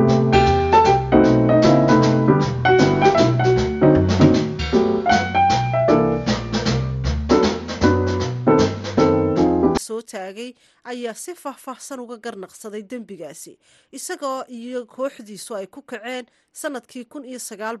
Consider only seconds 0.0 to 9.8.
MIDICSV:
0, 0, Header, 1, 5, 480
1, 0, Start_track
1, 0, Tempo, 386847
1, 98, Time_signature, 3, 2, 24, 8
1, 12129, End_track
2, 0, Start_track
2, 0, Title_t, "Grand piano"
2, 0, Program_c, 0, 0
2, 0, Note_on_c, 0, 48, 63
2, 0, Note_on_c, 0, 57, 61
2, 0, Note_on_c, 0, 59, 59
2, 0, Note_on_c, 0, 67, 66
2, 404, Note_on_c, 0, 79, 93
2, 409, Note_off_c, 0, 67, 0
2, 428, Note_on_c, 0, 67, 74
2, 548, Note_off_c, 0, 59, 0
2, 549, Note_off_c, 0, 48, 0
2, 550, Note_off_c, 0, 57, 0
2, 853, Note_off_c, 0, 79, 0
2, 866, Note_off_c, 0, 67, 0
2, 903, Note_on_c, 0, 81, 88
2, 911, Note_on_c, 0, 69, 66
2, 1052, Note_off_c, 0, 81, 0
2, 1057, Note_off_c, 0, 69, 0
2, 1062, Note_on_c, 0, 79, 88
2, 1079, Note_on_c, 0, 67, 74
2, 1132, Note_off_c, 0, 79, 0
2, 1147, Note_off_c, 0, 67, 0
2, 1389, Note_on_c, 0, 78, 80
2, 1390, Note_on_c, 0, 60, 76
2, 1391, Note_on_c, 0, 57, 64
2, 1392, Note_on_c, 0, 63, 84
2, 1395, Note_on_c, 0, 59, 61
2, 1406, Note_on_c, 0, 66, 60
2, 1826, Note_off_c, 0, 78, 0
2, 1836, Note_off_c, 0, 66, 0
2, 1849, Note_off_c, 0, 63, 0
2, 1849, Note_on_c, 0, 75, 87
2, 1868, Note_on_c, 0, 63, 65
2, 1994, Note_off_c, 0, 57, 0
2, 1994, Note_off_c, 0, 60, 0
2, 1996, Note_off_c, 0, 59, 0
2, 2038, Note_on_c, 0, 58, 58
2, 2038, Note_on_c, 0, 64, 75
2, 2040, Note_on_c, 0, 49, 64
2, 2043, Note_on_c, 0, 60, 55
2, 2306, Note_off_c, 0, 63, 0
2, 2309, Note_off_c, 0, 58, 0
2, 2309, Note_off_c, 0, 64, 0
2, 2310, Note_off_c, 0, 49, 0
2, 2311, Note_off_c, 0, 60, 0
2, 2341, Note_on_c, 0, 71, 72
2, 2344, Note_off_c, 0, 75, 0
2, 2351, Note_on_c, 0, 48, 58
2, 2353, Note_on_c, 0, 57, 62
2, 2355, Note_on_c, 0, 59, 51
2, 2357, Note_on_c, 0, 63, 67
2, 2758, Note_off_c, 0, 48, 0
2, 2759, Note_off_c, 0, 57, 0
2, 2760, Note_off_c, 0, 59, 0
2, 2761, Note_off_c, 0, 63, 0
2, 2782, Note_off_c, 0, 71, 0
2, 2825, Note_on_c, 0, 59, 60
2, 2827, Note_on_c, 0, 50, 74
2, 2832, Note_on_c, 0, 67, 71
2, 2833, Note_on_c, 0, 55, 65
2, 2968, Note_off_c, 0, 59, 0
2, 2969, Note_off_c, 0, 50, 0
2, 2972, Note_off_c, 0, 55, 0
2, 2972, Note_off_c, 0, 67, 0
2, 3289, Note_on_c, 0, 78, 105
2, 3329, Note_on_c, 0, 66, 78
2, 3466, Note_on_c, 0, 50, 58
2, 3466, Note_on_c, 0, 55, 48
2, 3471, Note_on_c, 0, 59, 54
2, 3476, Note_on_c, 0, 64, 55
2, 3735, Note_off_c, 0, 78, 0
2, 3742, Note_on_c, 0, 79, 91
2, 3743, Note_off_c, 0, 50, 0
2, 3743, Note_off_c, 0, 55, 0
2, 3745, Note_off_c, 0, 59, 0
2, 3748, Note_off_c, 0, 64, 0
2, 3757, Note_off_c, 0, 66, 0
2, 3785, Note_on_c, 0, 67, 80
2, 3804, Note_off_c, 0, 79, 0
2, 3847, Note_off_c, 0, 67, 0
2, 3904, Note_on_c, 0, 76, 96
2, 3966, Note_on_c, 0, 64, 75
2, 3978, Note_off_c, 0, 76, 0
2, 4033, Note_off_c, 0, 64, 0
2, 4212, Note_on_c, 0, 78, 80
2, 4272, Note_on_c, 0, 66, 61
2, 4732, Note_on_c, 0, 54, 64
2, 4735, Note_on_c, 0, 50, 68
2, 4738, Note_on_c, 0, 60, 68
2, 4750, Note_on_c, 0, 63, 82
2, 4882, Note_off_c, 0, 54, 0
2, 4883, Note_off_c, 0, 50, 0
2, 4884, Note_off_c, 0, 60, 0
2, 4890, Note_off_c, 0, 63, 0
2, 5205, Note_on_c, 0, 50, 59
2, 5205, Note_on_c, 0, 60, 61
2, 5206, Note_on_c, 0, 54, 57
2, 5211, Note_on_c, 0, 63, 73
2, 5358, Note_off_c, 0, 50, 0
2, 5358, Note_off_c, 0, 60, 0
2, 5359, Note_off_c, 0, 54, 0
2, 5361, Note_off_c, 0, 63, 0
2, 5621, Note_off_c, 0, 78, 0
2, 5651, Note_off_c, 0, 66, 0
2, 5863, Note_on_c, 0, 67, 59
2, 5866, Note_on_c, 0, 59, 46
2, 5869, Note_on_c, 0, 57, 45
2, 5872, Note_on_c, 0, 54, 52
2, 6142, Note_off_c, 0, 67, 0
2, 6143, Note_off_c, 0, 59, 0
2, 6144, Note_off_c, 0, 57, 0
2, 6146, Note_off_c, 0, 54, 0
2, 6276, Note_on_c, 0, 77, 65
2, 6321, Note_on_c, 0, 78, 94
2, 6328, Note_off_c, 0, 77, 0
2, 6634, Note_on_c, 0, 79, 89
2, 6652, Note_off_c, 0, 78, 0
2, 7116, Note_on_c, 0, 76, 69
2, 7137, Note_off_c, 0, 79, 0
2, 7296, Note_off_c, 0, 76, 0
2, 7297, Note_on_c, 0, 74, 67
2, 7303, Note_on_c, 0, 69, 64
2, 7304, Note_on_c, 0, 58, 52
2, 7309, Note_on_c, 0, 62, 55
2, 7313, Note_on_c, 0, 52, 58
2, 7582, Note_off_c, 0, 58, 0
2, 7582, Note_off_c, 0, 69, 0
2, 7585, Note_off_c, 0, 62, 0
2, 7587, Note_off_c, 0, 52, 0
2, 8521, Note_off_c, 0, 74, 0
2, 9062, Note_on_c, 0, 59, 57
2, 9063, Note_on_c, 0, 54, 61
2, 9069, Note_on_c, 0, 62, 55
2, 9069, Note_on_c, 0, 69, 63
2, 9207, Note_off_c, 0, 59, 0
2, 9208, Note_off_c, 0, 54, 0
2, 9211, Note_off_c, 0, 62, 0
2, 9211, Note_off_c, 0, 69, 0
2, 9717, Note_on_c, 0, 54, 58
2, 9719, Note_on_c, 0, 71, 68
2, 9721, Note_on_c, 0, 59, 60
2, 9722, Note_on_c, 0, 62, 58
2, 10188, Note_off_c, 0, 54, 0
2, 10189, Note_off_c, 0, 71, 0
2, 10190, Note_off_c, 0, 59, 0
2, 10190, Note_off_c, 0, 62, 0
2, 10505, Note_on_c, 0, 51, 66
2, 10508, Note_on_c, 0, 60, 62
2, 10512, Note_on_c, 0, 59, 60
2, 10517, Note_on_c, 0, 69, 72
2, 10649, Note_off_c, 0, 51, 0
2, 10650, Note_off_c, 0, 60, 0
2, 10653, Note_off_c, 0, 59, 0
2, 10655, Note_off_c, 0, 69, 0
2, 11132, Note_on_c, 0, 59, 54
2, 11138, Note_on_c, 0, 60, 57
2, 11140, Note_on_c, 0, 51, 63
2, 11142, Note_on_c, 0, 69, 68
2, 11615, Note_off_c, 0, 59, 0
2, 11615, Note_off_c, 0, 60, 0
2, 11619, Note_off_c, 0, 51, 0
2, 11620, Note_off_c, 0, 69, 0
2, 11623, Note_on_c, 0, 53, 55
2, 11634, Note_on_c, 0, 60, 48
2, 11634, Note_on_c, 0, 63, 48
2, 11638, Note_on_c, 0, 68, 54
2, 11902, Note_off_c, 0, 53, 0
2, 11907, Note_off_c, 0, 60, 0
2, 11907, Note_off_c, 0, 63, 0
2, 11909, Note_off_c, 0, 68, 0
2, 11942, Note_on_c, 0, 62, 45
2, 11945, Note_on_c, 0, 52, 49
2, 11948, Note_on_c, 0, 59, 45
2, 11950, Note_on_c, 0, 67, 59
2, 12129, Note_off_c, 0, 52, 0
2, 12129, Note_off_c, 0, 59, 0
2, 12129, Note_off_c, 0, 62, 0
2, 12129, Note_off_c, 0, 67, 0
2, 12129, End_track
3, 0, Start_track
3, 0, Title_t, "Upright bass"
3, 0, Program_c, 1, 32
3, 90, Note_on_c, 1, 45, 72
3, 559, Note_off_c, 1, 45, 0
3, 573, Note_on_c, 1, 40, 83
3, 1037, Note_off_c, 1, 40, 0
3, 1045, Note_on_c, 1, 36, 90
3, 1516, Note_off_c, 1, 36, 0
3, 1530, Note_on_c, 1, 35, 77
3, 1999, Note_off_c, 1, 35, 0
3, 2014, Note_on_c, 1, 33, 85
3, 2481, Note_off_c, 1, 33, 0
3, 2492, Note_on_c, 1, 30, 78
3, 2960, Note_off_c, 1, 30, 0
3, 2971, Note_on_c, 1, 28, 77
3, 3439, Note_off_c, 1, 28, 0
3, 3449, Note_on_c, 1, 31, 81
3, 3919, Note_off_c, 1, 31, 0
3, 3936, Note_on_c, 1, 35, 83
3, 4402, Note_off_c, 1, 35, 0
3, 4415, Note_on_c, 1, 38, 80
3, 4881, Note_off_c, 1, 38, 0
3, 4901, Note_on_c, 1, 42, 95
3, 5357, Note_off_c, 1, 42, 0
3, 5364, Note_on_c, 1, 45, 76
3, 5661, Note_off_c, 1, 45, 0
3, 5857, Note_on_c, 1, 43, 70
3, 6148, Note_off_c, 1, 43, 0
3, 6335, Note_on_c, 1, 42, 81
3, 6802, Note_off_c, 1, 42, 0
3, 6815, Note_on_c, 1, 35, 72
3, 7283, Note_off_c, 1, 35, 0
3, 7294, Note_on_c, 1, 36, 67
3, 7762, Note_off_c, 1, 36, 0
3, 7770, Note_on_c, 1, 34, 91
3, 8240, Note_off_c, 1, 34, 0
3, 8255, Note_on_c, 1, 36, 85
3, 8723, Note_off_c, 1, 36, 0
3, 8731, Note_on_c, 1, 38, 78
3, 9201, Note_off_c, 1, 38, 0
3, 9214, Note_on_c, 1, 40, 84
3, 9682, Note_off_c, 1, 40, 0
3, 9689, Note_on_c, 1, 42, 79
3, 10159, Note_off_c, 1, 42, 0
3, 10167, Note_on_c, 1, 47, 69
3, 10638, Note_off_c, 1, 47, 0
3, 10645, Note_on_c, 1, 43, 88
3, 11117, Note_off_c, 1, 43, 0
3, 11131, Note_on_c, 1, 42, 78
3, 11600, Note_off_c, 1, 42, 0
3, 11607, Note_on_c, 1, 40, 70
3, 12078, Note_off_c, 1, 40, 0
3, 12129, End_track
4, 0, Start_track
4, 0, Title_t, "Muted upright bass strokes"
4, 5687, Note_on_c, 9, 29, 37
4, 5811, Note_off_c, 9, 29, 0
4, 6156, Note_on_c, 9, 29, 34
4, 6280, Note_off_c, 9, 29, 0
4, 12129, End_track
5, 0, Start_track
5, 0, Title_t, "Drums"
5, 93, Note_on_c, 9, 36, 23
5, 100, Note_on_c, 9, 25, 43
5, 100, Note_on_c, 9, 38, 39
5, 218, Note_off_c, 9, 36, 0
5, 224, Note_off_c, 9, 38, 0
5, 406, Note_on_c, 9, 36, 76
5, 408, Note_on_c, 9, 49, 83
5, 530, Note_off_c, 9, 36, 0
5, 532, Note_off_c, 9, 49, 0
5, 571, Note_on_c, 9, 44, 52
5, 695, Note_off_c, 9, 44, 0
5, 891, Note_on_c, 9, 38, 41
5, 1015, Note_off_c, 9, 38, 0
5, 1048, Note_on_c, 9, 44, 51
5, 1054, Note_on_c, 9, 36, 21
5, 1055, Note_on_c, 9, 38, 64
5, 1172, Note_off_c, 9, 44, 0
5, 1178, Note_off_c, 9, 36, 0
5, 1179, Note_off_c, 9, 38, 0
5, 1534, Note_off_c, 9, 25, 0
5, 1534, Note_on_c, 9, 25, 38
5, 1534, Note_on_c, 9, 38, 38
5, 1535, Note_on_c, 9, 36, 22
5, 1658, Note_off_c, 9, 38, 0
5, 1659, Note_off_c, 9, 36, 0
5, 2008, Note_on_c, 9, 44, 55
5, 2015, Note_on_c, 9, 38, 63
5, 2016, Note_on_c, 9, 36, 24
5, 2133, Note_off_c, 9, 44, 0
5, 2139, Note_off_c, 9, 38, 0
5, 2140, Note_off_c, 9, 36, 0
5, 2328, Note_on_c, 9, 38, 42
5, 2452, Note_off_c, 9, 38, 0
5, 2498, Note_on_c, 9, 36, 18
5, 2502, Note_on_c, 9, 38, 43
5, 2622, Note_off_c, 9, 36, 0
5, 2626, Note_off_c, 9, 38, 0
5, 2977, Note_on_c, 9, 36, 25
5, 2981, Note_off_c, 9, 25, 0
5, 2981, Note_on_c, 9, 25, 49
5, 2981, Note_on_c, 9, 38, 43
5, 3102, Note_off_c, 9, 36, 0
5, 3105, Note_off_c, 9, 38, 0
5, 3452, Note_on_c, 9, 44, 61
5, 3458, Note_on_c, 9, 36, 18
5, 3458, Note_on_c, 9, 38, 64
5, 3576, Note_off_c, 9, 44, 0
5, 3582, Note_off_c, 9, 36, 0
5, 3582, Note_off_c, 9, 38, 0
5, 3769, Note_on_c, 9, 38, 43
5, 3893, Note_off_c, 9, 38, 0
5, 3935, Note_on_c, 9, 44, 53
5, 3939, Note_on_c, 9, 36, 21
5, 3941, Note_on_c, 9, 38, 61
5, 4059, Note_off_c, 9, 44, 0
5, 4063, Note_off_c, 9, 36, 0
5, 4065, Note_off_c, 9, 38, 0
5, 4262, Note_on_c, 9, 38, 33
5, 4386, Note_off_c, 9, 38, 0
5, 4421, Note_on_c, 9, 36, 21
5, 4427, Note_off_c, 9, 25, 0
5, 4427, Note_on_c, 9, 25, 42
5, 4427, Note_on_c, 9, 38, 41
5, 4545, Note_off_c, 9, 36, 0
5, 4551, Note_off_c, 9, 38, 0
5, 5068, Note_on_c, 9, 38, 54
5, 5193, Note_off_c, 9, 38, 0
5, 5221, Note_on_c, 9, 47, 89
5, 5345, Note_off_c, 9, 47, 0
5, 5378, Note_on_c, 9, 44, 51
5, 5385, Note_on_c, 9, 38, 53
5, 5502, Note_off_c, 9, 44, 0
5, 5509, Note_off_c, 9, 38, 0
5, 5693, Note_on_c, 9, 36, 59
5, 5694, Note_on_c, 9, 49, 72
5, 5817, Note_off_c, 9, 36, 0
5, 5818, Note_off_c, 9, 49, 0
5, 5867, Note_off_c, 9, 25, 0
5, 5867, Note_on_c, 9, 25, 42
5, 5867, Note_on_c, 9, 38, 36
5, 5991, Note_off_c, 9, 38, 0
5, 6338, Note_on_c, 9, 44, 46
5, 6340, Note_on_c, 9, 36, 22
5, 6344, Note_on_c, 9, 38, 54
5, 6462, Note_off_c, 9, 44, 0
5, 6464, Note_off_c, 9, 36, 0
5, 6468, Note_off_c, 9, 38, 0
5, 6817, Note_on_c, 9, 44, 55
5, 6820, Note_on_c, 9, 36, 19
5, 6823, Note_on_c, 9, 38, 57
5, 6941, Note_off_c, 9, 44, 0
5, 6944, Note_off_c, 9, 36, 0
5, 6947, Note_off_c, 9, 38, 0
5, 7297, Note_off_c, 9, 25, 0
5, 7297, Note_on_c, 9, 25, 40
5, 7297, Note_on_c, 9, 38, 34
5, 7298, Note_on_c, 9, 36, 17
5, 7421, Note_off_c, 9, 38, 0
5, 7422, Note_off_c, 9, 36, 0
5, 7776, Note_on_c, 9, 44, 47
5, 7778, Note_on_c, 9, 36, 17
5, 7783, Note_on_c, 9, 38, 54
5, 7901, Note_off_c, 9, 44, 0
5, 7902, Note_off_c, 9, 36, 0
5, 7907, Note_off_c, 9, 38, 0
5, 8094, Note_on_c, 9, 38, 37
5, 8218, Note_off_c, 9, 38, 0
5, 8253, Note_on_c, 9, 44, 55
5, 8258, Note_on_c, 9, 36, 19
5, 8259, Note_on_c, 9, 38, 57
5, 8377, Note_off_c, 9, 44, 0
5, 8382, Note_off_c, 9, 36, 0
5, 8383, Note_off_c, 9, 38, 0
5, 8737, Note_on_c, 9, 36, 20
5, 8742, Note_off_c, 9, 25, 0
5, 8742, Note_on_c, 9, 25, 42
5, 8742, Note_on_c, 9, 38, 34
5, 8861, Note_off_c, 9, 36, 0
5, 8866, Note_off_c, 9, 38, 0
5, 9047, Note_on_c, 9, 38, 61
5, 9171, Note_off_c, 9, 38, 0
5, 9208, Note_on_c, 9, 44, 63
5, 9214, Note_on_c, 9, 38, 58
5, 9215, Note_on_c, 9, 36, 18
5, 9332, Note_off_c, 9, 44, 0
5, 9338, Note_off_c, 9, 38, 0
5, 9339, Note_off_c, 9, 36, 0
5, 9528, Note_on_c, 9, 38, 38
5, 9652, Note_off_c, 9, 38, 0
5, 9686, Note_on_c, 9, 44, 46
5, 9693, Note_on_c, 9, 38, 53
5, 9694, Note_on_c, 9, 36, 20
5, 9810, Note_off_c, 9, 44, 0
5, 9817, Note_off_c, 9, 38, 0
5, 9818, Note_off_c, 9, 36, 0
5, 10004, Note_on_c, 9, 38, 35
5, 10128, Note_off_c, 9, 38, 0
5, 10170, Note_off_c, 9, 25, 0
5, 10170, Note_on_c, 9, 25, 43
5, 10170, Note_on_c, 9, 38, 38
5, 10173, Note_on_c, 9, 36, 22
5, 10294, Note_off_c, 9, 38, 0
5, 10297, Note_off_c, 9, 36, 0
5, 10649, Note_on_c, 9, 44, 52
5, 10653, Note_on_c, 9, 36, 22
5, 10655, Note_on_c, 9, 38, 57
5, 10773, Note_off_c, 9, 44, 0
5, 10777, Note_off_c, 9, 36, 0
5, 10779, Note_off_c, 9, 38, 0
5, 10965, Note_on_c, 9, 38, 38
5, 11089, Note_off_c, 9, 38, 0
5, 11134, Note_on_c, 9, 36, 23
5, 11134, Note_on_c, 9, 38, 35
5, 11258, Note_off_c, 9, 36, 0
5, 11258, Note_off_c, 9, 38, 0
5, 11614, Note_on_c, 9, 36, 18
5, 11615, Note_off_c, 9, 25, 0
5, 11615, Note_on_c, 9, 25, 35
5, 11615, Note_on_c, 9, 38, 34
5, 11738, Note_off_c, 9, 36, 0
5, 11739, Note_off_c, 9, 38, 0
5, 12129, Note_off_c, 9, 25, 0
5, 12129, End_track
0, 0, End_of_file